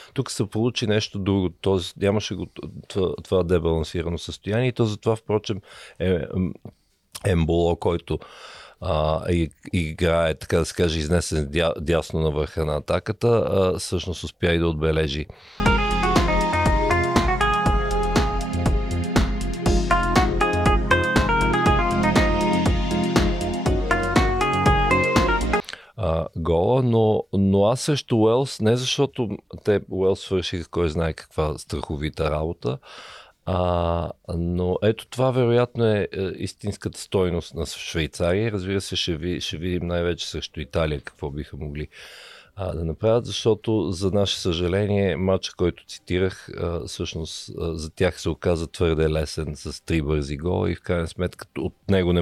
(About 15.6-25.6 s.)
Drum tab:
CC |----------------|----------------|x---------------|----------------|
HH |x-xxx-xxx-xxx-xx|x-xxx-xxx-xxx-xx|x-xxx-xxx-xxx-xx|x-xxx-xxx-xxx-xx|
SD |----o-------o---|----o-------o---|----o-------o---|----o-------o---|
BD |o---o---o---o---|o---o---o---o---|o---o---o---o---|o---o---o---o---|

CC |----------------|
HH |x-xxx-xxx-xxx-xx|
SD |----o-------o---|
BD |o---o---o---o---|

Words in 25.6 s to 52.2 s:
а, гола, но, но аз срещу Уелс, не защото те Уелс свършиха кой знае каква страховита работа, а, но ето това вероятно е, е истинската стойност на Швейцария. Разбира се, ще, ви, ще видим най-вече срещу Италия какво биха могли а, да направят, защото за наше съжаление матча, който цитирах, а, всъщност а, за тях се оказа твърде лесен с три бързи гола и в крайна сметка от него не,